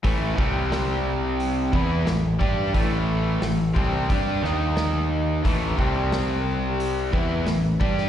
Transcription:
<<
  \new Staff \with { instrumentName = "Overdriven electric guitar" } { \clef bass \time 4/4 \key c \lydian \tempo 4 = 89 <a, e a>8 <c g c'>2 <e b e'>8 <a, e>8 <g d' g'>8 | <a, e a>4 <a, e>8 <c g c'>8 <g d' g'>8 <dis ais dis'>4. | <a, e a>8 <c g c'>2 <e b e'>8 <a, e>8 <g d' g'>8 | }
  \new Staff \with { instrumentName = "Overdriven electric guitar" } { \clef bass \time 4/4 \key c \lydian <a, e a>8 <c g c'>2 <e b e'>8 <a, e>8 <g d' g'>8 | <a, e a>4 <a, e>8 <c g c'>8 <g d' g'>8 <dis ais dis'>4. | <a, e a>8 <c g c'>2 <e b e'>8 <a, e>8 <g d' g'>8 | }
  \new Staff \with { instrumentName = "Fingered electric bass" } { \clef bass \time 4/4 \key c \lydian a,,8 c,2 e,8 a,,8 g,8 | a,,4 a,,8 c,8 g,8 dis,4. | a,,8 c,2 e,8 a,,8 g,8 | }
  \new DrumStaff \with { instrumentName = "Drums" } \drummode { \time 4/4 <hho bd>8 bd8 <hho sn>4 hho8 bd8 <hho sn>8 bd8 | <hho bd>4 <hho sn>8 bd8 <hho bd>8 sn8 <hho sn>4 | <hho bd>8 bd8 <hho sn>4 hho8 bd8 <hho sn>8 bd16 sn16 | }
>>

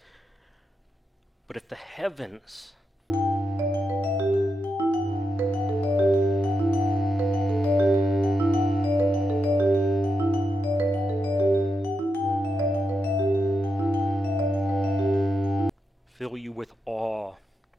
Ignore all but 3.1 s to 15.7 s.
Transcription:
<<
  \new Staff \with { instrumentName = "Vibraphone" } { \time 3/4 \key e \minor \tempo 4 = 100 g''16 r8. g''16 r16 e''16 r16 g'16 r16 g''16 r16 | fis''16 r8. fis''16 r16 d''16 r16 g'16 r16 fis''16 r16 | fis''16 r8. fis''16 r16 d''16 r16 g'16 r16 fis''16 r16 | fis''16 r16 d''16 r16 fis''16 r16 d''16 r16 g'16 r16 fis''16 r16 |
fis''16 r16 d''16 r16 fis''16 r16 d''16 r16 g'16 r16 fis''16 r16 | g''16 r16 e''16 r16 g''16 r16 e''16 r16 g'16 r16 g''16 r16 | g''16 r16 e''16 r16 g''16 r16 e''16 r16 g'16 r16 g''16 r16 | }
  \new Staff \with { instrumentName = "Marimba" } { \time 3/4 \key e \minor r8. d''16 r16 b'16 r16 g'16 r8. e'16 | r8. b'16 r16 a'16 r16 g'16 r8. e'16 | r8. b'16 r16 a'16 r16 g'16 r8. e'16 | r8. b'16 r16 a'16 r16 g'16 r8. e'16 |
r8. b'16 r16 a'16 r16 g'16 r8. e'16 | r8. d''16 r16 b'16 r16 g'16 r8. e'16 | r8. d''16 r16 b'16 r16 g'16 r8. e'16 | }
  \new Staff \with { instrumentName = "Bass clarinet" } { \clef bass \time 3/4 \key e \minor g,2. | g,2.~ | g,2.~ | g,2.~ |
g,2. | g,2.~ | g,2. | }
>>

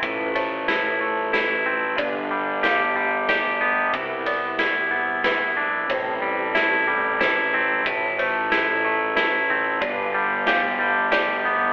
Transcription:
<<
  \new Staff \with { instrumentName = "Felt piano" } { \time 3/4 \key f \lydian \tempo 4 = 92 r8 c''4 r8 a'4 | d''4 f''4 d''4 | r8 d''4 r8 b'4 | c''4 e''4 c''4 |
r8 c''4 r8 a'4 | d''4 f''4 d''4 | }
  \new Staff \with { instrumentName = "Pedal steel guitar" } { \time 3/4 \key f \lydian << { <f e'>2. | <g d' b'>2. | <c b e'>2. | <g c'>2. |
<f e'>2. | <g d' b'>2. | } \\ { a2. | f'2. | r2. | a2.~ |
a2. | f'2. | } >> }
  \new Staff \with { instrumentName = "Clean electric guitar" } { \time 3/4 \key f \lydian a,8 a8 e'8 a8 e'8 c'8 | g,8 g8 g'8 g8 g'8 b8 | c8 b8 e'8 b8 e'8 d'8 | a,8 g8 e'8 g8 e'8 c'8 |
a,8 a8 e'8 a8 e'8 c'8 | g,8 g8 g'8 g8 g'8 b8 | }
  \new Staff \with { instrumentName = "Fingered electric bass" } { \clef bass \time 3/4 \key f \lydian a,,2. | g,,2. | c,2. | a,,2. |
a,,2. | g,,2. | }
  \new DrumStaff \with { instrumentName = "Drums" } \drummode { \time 3/4 <bd cymr>8 cymr8 <cymr sn>4 <cymr sn>4 | <bd cymr>4 <cymr sn>4 <cymr sn>4 | <bd cymr>8 cymr8 <cymr sn>4 <cymr sn>4 | <bd cymr>4 <cymr sn>4 <cymr sn>4 |
<bd cymr>8 cymr8 <cymr sn>4 <cymr sn>4 | <bd cymr>4 <cymr sn>4 <cymr sn>4 | }
>>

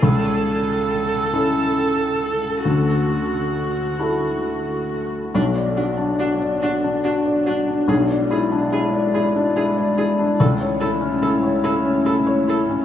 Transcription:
<<
  \new Staff \with { instrumentName = "Viola" } { \time 6/8 \key b \dorian \tempo 4. = 47 a'2. | fis'2~ fis'8. r16 | d'8 d'8 d'8 d'8 d'8 d'8 | gis'8 gis'8 gis'8 gis'8 gis'8 gis'8 |
a'8 a'8 a'8 a'8 a'8 a'8 | }
  \new Staff \with { instrumentName = "Felt piano" } { \time 6/8 \key b \dorian cis,4. <cis' e' a'>4. | d,4. <e' fis' a'>4. | b,,16 d''16 fis'16 d'16 fis'16 d''16 fis'16 d'16 fis'16 d''16 fis'16 d'16 | b,,16 d''16 e'16 d'16 e'16 d''16 e'16 d'16 e'16 d''16 e'16 d'16 |
cis,16 cis''16 e'16 cis'16 e'16 cis''16 e'16 cis'16 e'16 cis''16 e'16 cis'16 | }
  \new Staff \with { instrumentName = "Ambient pad" } { \time 6/8 \key b \dorian << { r2. | r2. | <fis d''>2. | <gis d''>2. |
<a cis''>2. | } \\ { r2. | r2. | d'2. | e'2.~ |
e'2. | } >> }
>>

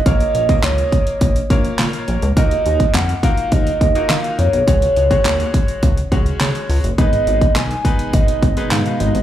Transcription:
<<
  \new Staff \with { instrumentName = "Soft synth lead" } { \time 4/4 \key gis \dorian \tempo 4 = 104 dis''4 cis''2 r4 | dis''4 fis''8 eis''8 dis''8 dis''8 eis''8 cis''8~ | cis''2~ cis''8 r4. | dis''4 gis''4 dis''4 eis''16 eis''16 dis''8 | }
  \new Staff \with { instrumentName = "Grand piano" } { \time 4/4 \key gis \dorian <ais cis' eis' ais' cis''>8. <ais cis' eis' ais' dis''>4. r16 <ais cis' eis' ais' cis''>4~ <ais cis' eis' ais' cis''>16 r16 | <ais dis' eis' fis' ais'>4~ <ais dis' eis' fis' ais'>16 r16 <ais dis' eis' fis' ais'>4 r16 <ais dis' eis' fis' ais'>4 r16 | <gis cis' fis' gis' cis''>8. <gis cis' fis' gis' cis''>4. r16 <gis cis' fis' gis' cis''>4~ <gis cis' fis' gis' cis''>16 r16 | <gis b dis' gis' b'>4~ <gis b dis' gis' b'>16 r16 <gis b dis' gis' b'>4 r16 <gis b dis' gis' b'>4 r16 | }
  \new Staff \with { instrumentName = "Ambient pad" } { \clef bass \time 4/4 \key gis \dorian r1 | r1 | r1 | <b, dis gis dis'>1 | }
  \new Staff \with { instrumentName = "Analog synth bass" } { \clef bass \time 4/4 \key gis \dorian ais,,8 ais,,8 cis,8 r8 ais,,8 ais,,8 ais,16 r16 ais,,16 cis,16 | dis,8 dis,8 eis,8 r8 dis,8 dis,8 dis16 r16 eis,16 b,,16 | cis,8 cis,8 dis,8 r8 cis,8 cis,8 cis16 r16 cis,16 fis,,16 | gis,,8 gis,,8 b,,8 r8 gis,,8 gis,,8 gis,16 r16 gis,,16 gis,,16 | }
  \new DrumStaff \with { instrumentName = "Drums" } \drummode { \time 4/4 <hh bd>16 hh16 hh16 <hh bd>16 <hc hh sn>16 hh16 <hh bd>16 hh16 <hh bd>16 hh16 <hh bd>16 hh16 <hc hh sn>16 hh16 hh16 hh16 | <hh bd>16 hh16 hh16 <hh bd>16 <hc hh sn>16 hh16 <hh bd>16 hh16 <hh bd>16 hh16 <hh bd>16 hh16 <hc hh sn>16 hh16 hh16 hh16 | <hh bd>16 hh16 hh16 <hh bd>16 <hc hh sn>16 hh16 <hh bd>16 hh16 <hh bd>16 hh16 <hh bd>16 hh16 <hc hh sn>16 hh16 hho16 hh16 | <hh bd>16 hh16 hh16 <hh bd>16 <hc hh sn>16 hh16 <hh bd>16 hh16 <hh bd>16 hh16 <hh bd>16 hh16 <hc hh sn>16 hh16 hh16 hh16 | }
>>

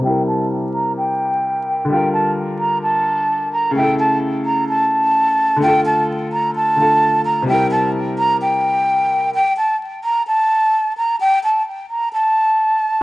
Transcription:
<<
  \new Staff \with { instrumentName = "Flute" } { \time 4/4 \key d \minor \tempo 4 = 129 g''8 a''8 r8 bes''8 g''2 | g''8 a''8 r8 bes''8 a''4. bes''8 | g''8 a''8 r8 bes''8 a''2 | g''8 a''8 r8 bes''8 a''4. bes''8 |
g''8 a''8 r8 bes''8 g''2 | g''8 a''8 r8 bes''8 a''4. bes''8 | g''8 a''8 r8 bes''8 a''2 | }
  \new Staff \with { instrumentName = "Grand piano" } { \time 4/4 \key d \minor <c g e' bes'>1 | <d g f' bes'>1 | <cis a e' a'>1 | <d a f' a'>2~ <d a f' a'>8 <d a f' a'>4. |
<c g e' bes'>1 | r1 | r1 | }
>>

